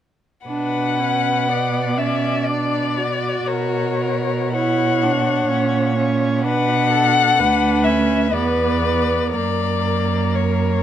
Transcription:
0.47 B2 D4 B4 F#5
0.99 C#4
1.48 B3 D5
1.97 C#4 E5
2.46 D4 D5
2.97 F#4
3.48 B2 A#4 C#5
4.02 A#4
4.53 E4 C#5 F#5
5.03 D4
5.49 A#2 C#4
5.96 C#4
6.42 B2 D4 B4 F#5
6.91 A4
7.38 D2 D4 B4
7.84 C#4 E5
8.33 E2 B3 B4 D5
9.33 F#2 A#3 A#4 D5
10.35 C#5

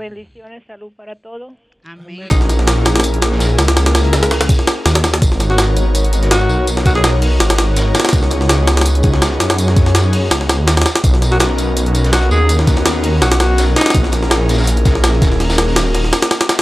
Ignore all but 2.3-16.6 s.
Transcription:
2.31 A#1 A#3 C#4 E4 G#4 A#4, kick, closed hi-hat, tambourine
2.41 snare
2.49 snare, closed hi-hat, tambourine
2.59 snare
2.67 snare, closed hi-hat, tambourine
2.85 snare, closed hi-hat, tambourine
2.96 snare, closed hi-hat
3.00 snare, closed hi-hat, tambourine
3.04 closed hi-hat
3.14 closed hi-hat
3.22 A#3 C#4 E4 G#4 A#4, snare, closed hi-hat, tambourine
3.32 snare
3.39 snare, closed hi-hat, tambourine
3.50 closed hi-hat
3.58 C#2, snare, closed hi-hat, tambourine
3.68 snare, closed hi-hat
3.76 A#3 C#4 E4 G#4 A#4, snare, closed hi-hat, tambourine
3.86 snare, closed hi-hat
3.95 snare, closed hi-hat, tambourine
4.04 closed hi-hat
4.13 snare, closed hi-hat, tambourine
4.23 snare, closed hi-hat
4.31 snare, closed hi-hat, open hi-hat
4.41 snare, closed hi-hat
4.49 kick, closed hi-hat, tambourine
4.59 snare
4.67 snare, closed hi-hat, tambourine
4.86 D#2, snare, closed hi-hat, tambourine
4.95 snare, closed hi-hat
5.04 snare, closed hi-hat, tambourine
5.14 snare, closed hi-hat
5.22 G#1 B3 D#4 F#4 A#4 C#5, kick, closed hi-hat, tambourine
5.32 snare
5.40 snare, closed hi-hat, tambourine
5.50 F#4, snare
5.58 F#4, snare, closed hi-hat, tambourine
5.77 closed hi-hat, tambourine
5.95 closed hi-hat, tambourine
6.05 closed hi-hat
6.13 B3 D#4 F#4 A#4 C#5, closed hi-hat, tambourine
6.22 snare, closed hi-hat
6.31 F#4, snare, closed hi-hat, tambourine
6.41 closed hi-hat
6.49 B1, tambourine
6.67 B3 D#4 F#4 A#4 C#5, closed hi-hat, tambourine
6.77 snare
6.86 F#4, kick, snare, closed hi-hat, tambourine
6.95 G#4, snare, closed hi-hat
7.04 G#4, snare, closed hi-hat, tambourine
7.22 closed hi-hat, open hi-hat
7.40 G#1, snare, closed hi-hat, tambourine
7.50 snare, closed hi-hat
7.58 B3 D#4 F#4 A#4 C#5, snare, closed hi-hat, tambourine
7.76 snare, closed hi-hat, tambourine
7.94 snare, closed hi-hat, tambourine
8.00 snare, closed hi-hat
8.05 snare, closed hi-hat, tambourine
8.09 snare, closed hi-hat, tambourine
8.13 C#2 B3 D#4 F#4 G#4 C#5, kick, closed hi-hat, tambourine
8.23 snare
8.31 snare, closed hi-hat, tambourine
8.41 snare
8.49 snare, closed hi-hat, tambourine
8.67 snare, closed hi-hat, tambourine
8.77 snare, closed hi-hat
8.81 snare, closed hi-hat, tambourine
8.86 closed hi-hat
8.95 closed hi-hat
9.03 B3 D#4 F#4 G#4 C#5, kick, closed hi-hat, tambourine
9.13 snare
9.22 snare, closed hi-hat, tambourine
9.32 closed hi-hat
9.40 F#2, snare, closed hi-hat, tambourine
9.50 snare, closed hi-hat
9.58 B3 D#4 F#4 G#4 C#5, closed hi-hat, tambourine
9.68 snare
9.76 kick, snare, closed hi-hat, tambourine
9.86 snare, closed hi-hat
9.95 snare, closed hi-hat, tambourine
10.13 closed hi-hat, open hi-hat
10.31 C#2, snare, closed hi-hat, tambourine
10.41 snare
10.49 snare, closed hi-hat, tambourine
10.59 D#2
10.67 snare, closed hi-hat, tambourine
10.77 snare, closed hi-hat
10.82 snare, closed hi-hat
10.86 snare, closed hi-hat, tambourine
10.95 snare, closed hi-hat
11.04 B1 B3 C#4 D#4 F#4 A#4, kick, closed hi-hat, tambourine
11.14 snare
11.22 snare, closed hi-hat, tambourine
11.32 F#4, snare
11.40 F#4, snare, closed hi-hat, tambourine
11.58 closed hi-hat, tambourine
11.77 closed hi-hat, tambourine
11.86 closed hi-hat
11.94 B3 C#4 D#4 F#4 A#4, closed hi-hat, tambourine
12.04 snare, closed hi-hat
12.13 F#4, snare, closed hi-hat, tambourine
12.22 closed hi-hat
12.31 D#2 G#4, tambourine
12.49 B3 C#4 D#4 F#4 A#4, closed hi-hat, tambourine
12.59 snare
12.67 kick, snare, closed hi-hat, tambourine
12.76 snare, closed hi-hat
12.86 snare, closed hi-hat, tambourine
13.03 closed hi-hat, open hi-hat
13.22 B1 F#4, snare, closed hi-hat, tambourine
13.32 snare, closed hi-hat
13.40 B3 C#4 D#4 F#4 A#4, snare, closed hi-hat, tambourine
13.58 snare, closed hi-hat, tambourine
13.76 D#4, snare, closed hi-hat, tambourine
13.81 snare, closed hi-hat
13.86 snare, closed hi-hat, tambourine
13.90 snare, closed hi-hat, tambourine
13.94 A#1 A#3 C#4 E4 G#4 A#4, kick, closed hi-hat, tambourine
14.04 snare
14.12 snare, closed hi-hat, tambourine
14.23 snare
14.30 snare, closed hi-hat, tambourine
14.49 snare, closed hi-hat, tambourine
14.54 snare, tambourine
14.58 snare, tambourine
14.63 snare, tambourine
14.67 closed hi-hat, tambourine
14.77 closed hi-hat
14.85 A#3 C#4 E4 G#4 A#4, kick, snare, closed hi-hat, tambourine
14.95 snare
15.04 snare, closed hi-hat, tambourine
15.15 closed hi-hat
15.22 D#1, kick, snare, closed hi-hat, tambourine
15.32 snare
15.40 A#3 C#4 D#4 F#4 A#4, snare, closed hi-hat, open hi-hat
15.50 snare, tambourine
15.58 snare, closed hi-hat
15.68 open hi-hat
15.76 snare, closed hi-hat, tambourine
15.94 snare, closed hi-hat, open hi-hat
16.04 snare
16.13 snare, closed hi-hat, tambourine
16.22 snare, closed hi-hat
16.31 snare, closed hi-hat, tambourine
16.41 snare, closed hi-hat
16.49 snare, closed hi-hat, tambourine

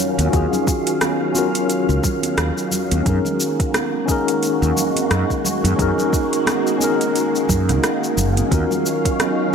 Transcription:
Already playing: D#3 F#3 C#4 F4 F#4 A#4 F5
0.18 D#2, closed hi-hat, high conga, cabasa
0.30 D#2 C#4 F4 F#4, kick, closed hi-hat, cabasa
0.36 G#4
0.53 low conga, cabasa
0.67 kick, cabasa
0.87 closed hi-hat, cabasa
1.01 cross-stick, closed hi-hat, high conga, cabasa
1.33 C#4 F4 F#4, high conga, cabasa
1.38 A#4
1.55 closed hi-hat, cabasa
1.70 closed hi-hat, cabasa
1.89 C#2, cabasa
2.04 kick, low conga, cabasa
2.23 closed hi-hat, high conga, cabasa
2.37 D#2, cross-stick, closed hi-hat, cabasa
2.58 cabasa
2.72 low conga, cabasa
2.91 D#2, closed hi-hat, high conga, cabasa
3.03 F#2 D#3 G#3 A#3 C#4 D#4 F#4 G#4, kick, closed hi-hat, cabasa
3.09 A#4
3.25 low conga, cabasa
3.40 cabasa
3.60 kick, closed hi-hat, cabasa
3.74 cross-stick, closed hi-hat, high conga, cabasa
4.06 C#4 D#4 G#4, kick, cabasa
4.12 A#4
4.28 closed hi-hat, cabasa
4.43 closed hi-hat, cabasa
4.62 D#2, cabasa
4.77 low conga, cabasa
4.96 closed hi-hat, high conga, cabasa
5.11 F#2, cross-stick, closed hi-hat, cabasa
5.30 kick, cabasa
5.45 low conga, cabasa
5.64 F#2, closed hi-hat, high conga, cabasa
5.76 F#2 C#4 D#4 G#4, kick, closed hi-hat, cabasa
5.82 A#4
5.98 low conga, cabasa
6.13 kick, cabasa
6.33 closed hi-hat, cabasa
6.47 cross-stick, closed hi-hat, high conga, cabasa
6.67 cabasa
6.78 C#4 D#4 G#4, high conga, cabasa
6.84 A#4
7.01 closed hi-hat, cabasa
7.16 closed hi-hat, cabasa
7.36 cabasa
7.49 F#2, kick, low conga, cabasa
7.69 C#2, cross-stick, closed hi-hat, high conga, cabasa
7.84 cross-stick, closed hi-hat, cabasa
8.04 cabasa
8.17 F#1, low conga, cabasa
8.37 closed hi-hat, high conga, cabasa
8.49 D#2 F#3 C#4 F4 F#4 F5, kick, closed hi-hat, cabasa
8.54 A#4
8.71 low conga, cabasa
8.86 cabasa
9.05 kick, closed hi-hat, cabasa
9.20 cross-stick, closed hi-hat, high conga, cabasa
9.50 C#4

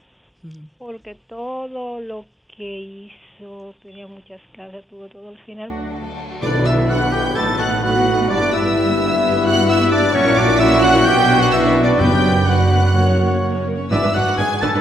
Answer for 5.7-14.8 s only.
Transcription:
Already playing: D2 F#3 A3 D4 F#4 F#5
5.92 A4
6.31 F#4
6.41 B1 B2 D3 F#3 B3 D4 B4 D5 D6, tam-tam
6.54 F#3 B3
6.65 D3 D4 E4 E5 E6
6.78 F#3 B3
6.88 B2 D3 F#3 B3 D4 F#4 B4 F#5 F#6
7.01 F#3 B3
7.11 D3 D4 G4 G5 G6
7.25 F#3 B3
7.35 A1 A2 B2 F#3 A3 B3 D#4 A4 B4 A5 A6
7.48 B3 F#4
7.58 A3 D#4 F#4 F#5 F#6
7.71 B3 F#4
7.82 B2 F#3 A3 B3 D#4 F#4 B4 F#5 F#6
7.94 B3 F#4
8.06 A3 D#4
8.18 B3 F#4
8.28 G1 G2 G3 B3 D4 E4 B4 D5 D6
8.41 B3 G4
8.52 G3 E4 E5 E6
8.64 B3 G4
8.75 G3 E4
8.88 B3 G4
9.00 G3 E4
9.10 B3 G4
9.22 G3 E4
9.34 B3 G4
9.45 G3 E4 F#4 F#5 F#6
9.57 B3 G4
9.68 G3 E4 E5 E6
9.80 B3 G4
9.91 G3 D4 E4 D5 D6
10.01 B3 G4
10.13 A#1 F#2 A#2 F#3 C#4 E4 F#4 C#5 C#6
10.25 E4 A#4
10.36 C#4 D4 F#4 D5 D6
10.48 E4 A#4
10.59 F#2 F#3 C#4 E4 F#4 E5 E6
10.72 E4 A#4
10.82 C#4 F#4 F#5 F#6
10.95 E4 A#4
11.04 B1 F#2 B2 F#3 B3 D4 F#4 G4 G5 G6
11.18 D4 B4
11.29 B3 F#4
11.39 D4 F#4 B4 F#5 F#6
11.51 B3 E4 F#4 E5 E6
11.65 D4 B4
11.76 B3 F#4
11.84 D4 B4 D5 D6
11.98 F#1 F#2 F#3 B3 D4 G4 B4 G5 G6
12.11 D4 D5
12.22 B3 B4
12.34 D4 D5
12.46 F#2 F#3 B3 F#4 B4 F#5 F#6
12.51 D4
12.58 D4 D5
12.71 B3 B4
12.83 D4 D5
12.94 F#2 F#3 A#3 C#4 A#4 C#5
13.07 C#4 C#5
13.19 A#3 A#4
13.31 C#4 C#5
13.43 A#3 A#4
13.54 C#4 C#5
13.67 A#3 A#4
13.78 C#4 C#5
13.90 G#1 G#2 B2 E3 B3 D4 E4 B4 D5 E5 E6
14.03 G#2 D4 B4
14.14 G#1 G#2 D4 F#4 B4 F#5 F#6
14.27 G#2 D4 B4
14.38 G#1 G#2 D4 G#4 B4 G#5 G#6
14.61 G#1 G#2 D4 A4 B4 A5 A6
14.75 G#2 D4 B4

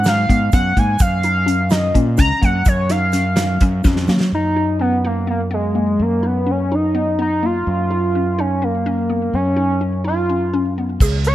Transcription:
Already playing: G#2
0.04 D#4 F5 C7, snare, closed hi-hat, shaker
0.29 G#2 B3, kick, closed hi-hat
0.52 F#2 B3 F#5 C#7, kick, closed hi-hat, shaker
0.77 G#2 A#3 G#5 D#7, kick, closed hi-hat
0.99 F#2 F5 C7, kick, closed hi-hat, shaker
1.23 D#4, closed hi-hat
1.46 C#4, closed hi-hat
1.70 D#4 D#5 A#6, snare, closed hi-hat, shaker
1.94 A#2 C#4, kick, closed hi-hat
2.17 C#2 C#4 A#5 F7, kick, snare, closed hi-hat, shaker
2.42 F#2 A#3 F#5 C#7, kick, closed hi-hat
2.65 F#2 C#5 G#6, kick, closed hi-hat, shaker
2.89 D#4 F5 C7, snare, closed hi-hat
3.12 C#4, snare, closed hi-hat, shaker
3.36 D#4, snare, closed hi-hat, shaker
3.61 F#2 C#4, kick, closed hi-hat
3.84 F2 C#4, kick, snare, shaker
3.96 snare
4.08 F#3 A#3, snare, shaker
4.20 snare
4.32 F#2 D#4 A#5
4.56 D#4
4.79 B3 C#4 F#5
5.05 A#3 D#4 F5
5.27 A#3 B3 F5
5.51 G#3 B3 D#5
5.75 A#3
6.00 F#2 A#3 F5
6.23 B3 D#4 F#5
6.46 C#4
6.51 C#4 G#5
6.72 D#4 A#5
6.95 B3
7.19 B3 D#4 A#5
7.43 A#3 F4 C6
7.67 F#2
7.91 D#4
8.15 C#4
8.39 C#4 D#4 G#5
8.62 A#3 C#4 F5
8.86 C#4
9.10 B3
9.34 F#2 C#4 G#5
9.56 D#4
9.81 C#4
10.04 D#4 F4 C6
10.29 C#4
10.54 C#4
10.78 B3
11.00 C#2 G#4, kick, crash, shaker
11.24 C#5 G#6, closed hi-hat, shaker

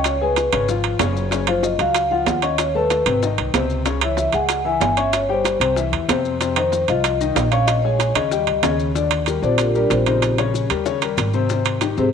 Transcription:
Already playing: C#2 C#4 C#5 C#6
0.04 C#5, high bongo, high timbale, maracas
0.21 G#3 G#4 B4 G#5, high bongo
0.36 high bongo, high timbale, low timbale, maracas
0.53 G#1 C#3 C#4 C#5, high timbale, maracas
0.69 F3 F4 F5, high bongo, maracas
0.84 high bongo, high timbale
0.99 F#1 C#3 C#4 C#5, high bongo, low bongo, high timbale, low timbale, maracas
1.16 high bongo, maracas
1.31 C#3 C#4 C#5, high bongo, high timbale, maracas
1.47 F3 F4 C5 F5, high bongo, high timbale
1.63 D#5, high bongo, low timbale, maracas
1.79 C#2 F#3 F#4 F5, high timbale, maracas
1.95 high bongo, high timbale, maracas
2.11 F3 F4 F5 F#5, high bongo
2.26 D#2 F#5, high bongo, low bongo, high timbale, low timbale, maracas
2.42 C#4 C#5 D#5 C#6, high bongo, high timbale, maracas
2.58 C#5, high bongo, high timbale, maracas
2.75 A3 A4 B4 A5, high bongo
2.90 high bongo, high timbale, low timbale, maracas
3.06 G#1 C3 C4 C5, high timbale, maracas
3.23 D#3 D#4 D#5, high bongo, maracas
3.38 C2, high bongo, high timbale
3.54 C#2 C3 C4 C5, high bongo, low bongo, high timbale, low timbale, maracas
3.70 high bongo, maracas
3.86 C#3 C#4 C#5, high bongo, high timbale, maracas
4.01 E3 E4 C#5 E5, high bongo, high timbale
4.17 E5, high bongo, low timbale, maracas
4.33 C#2 G#3 G#4 F#5 G#5, high timbale, maracas
4.49 high bongo, high timbale, maracas
4.65 E3 E4 E5 G#5, high bongo
4.80 G1 G#5, high bongo, low bongo, high timbale, low timbale, maracas
4.97 C#4 C#5 E5 C#6, high bongo, high timbale, maracas
5.13 C#5, high bongo, high timbale, maracas
5.29 G3 G4 C5 G5, high bongo
5.45 high bongo, high timbale, low timbale, maracas
5.60 C2 C3 C4 C5, high timbale, maracas
5.76 E3 E4 E5, high bongo, maracas
5.92 E2, high bongo, high timbale
6.08 F2 C3 C4 C5, high bongo, low bongo, high timbale, low timbale, maracas
6.25 high bongo, maracas
6.40 C3 C4 C5, high bongo, high timbale, maracas
6.56 D#3 D#4 C5 D#5, high bongo, high timbale
6.72 high bongo, low timbale, maracas
6.88 C2 F3 F4 D#5 F5, high timbale, maracas
7.04 high bongo, high timbale, maracas
7.20 D#3 D#4 D#5, high bongo, maracas
7.35 A#1, high bongo, low bongo, high timbale, low timbale, maracas
7.51 C#4 C#5 F5 C#6, high bongo, high timbale, maracas
7.66 D#5, high bongo, high timbale, maracas
7.82 G#3 G#4 C#5 G#5, high bongo
7.99 high bongo, high timbale, low timbale, maracas
8.15 D#2 C#3 C#4 C#5 D#5, high timbale, maracas
8.31 G3 G4 G5, high bongo, maracas
8.47 C#2, high bongo, high timbale
8.63 D#2 C#3 C#4 C#5, high bongo, low bongo, high timbale, low timbale, maracas
8.80 high bongo, maracas
8.95 D3 D4 D5, high bongo, maracas
9.11 high bongo, high timbale, maracas
9.26 G3 G4 A#4, high bongo, high timbale, maracas
9.42 A#1 D3 C4 D4 F4 G4 C5 D5, high bongo, maracas
9.58 A#3 F4 G4 A#4, high bongo, high timbale, maracas
9.74 G3 D4 G4 A#4 D5, high bongo, maracas
9.90 A#1 C4 F4 G4 C5, high bongo, low bongo, high timbale, maracas
10.06 C#3 D#4 C5, high timbale, maracas
10.22 high bongo, high timbale, maracas
10.38 C#3 C#4 C#5, high bongo, high timbale, maracas
10.54 high bongo, maracas
10.70 D#2 G3 G4 A#4, high timbale, maracas
10.86 C#3 C#4 C#5, high bongo, maracas
11.02 G3 G4 A#4, high bongo, high timbale, maracas
11.18 G#1, high bongo, low bongo, high timbale, maracas
11.33 C3 C4 C5, high bongo, maracas
11.49 C3 C4 C5, high bongo, maracas
11.65 high bongo, high timbale, maracas
11.81 D#3 D#4 G4, high bongo, high timbale, maracas
11.97 G#2 C3 C4 G4 G#4 C5, high bongo, maracas

